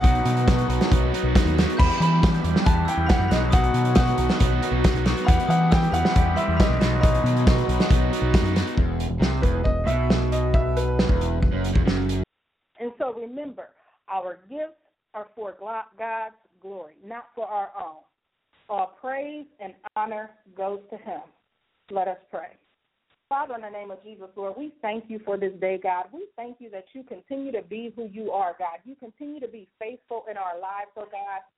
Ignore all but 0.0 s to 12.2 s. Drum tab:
CC |----------------|x---------------|----------------|----------------|
HH |xxxxxxxxx-x-xxxx|-xx-xxx-x-x-x-x-|xxxxxxxxx-x-xxxx|xxx-xxx-x-x-x-x-|
SD |----o--o----o-o-|----o--o----o-o-|----o--o----o-o-|----o--o----o-o-|
BD |o---o---o---o---|o---o---o---o---|o---o---o---o---|o---o---o---o---|

CC |----------------|----------------|----------------|
HH |xxxxxxxxx-x-xxxx|--x---x---x---x-|--x---x---x---x-|
SD |----o--o----o-o-|----o-------o---|----o-------o---|
BD |o---o---o---o---|o-----o-o-------|o----o--o--o----|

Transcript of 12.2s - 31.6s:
And so remember, our gifts are for God's glory, not for our own. All praise and honor goes to him. Let us pray. Father, in the name of Jesus, Lord, we thank you for this day, God. We thank you that you continue to be who you are, God. You continue to be faithful in our lives, oh God.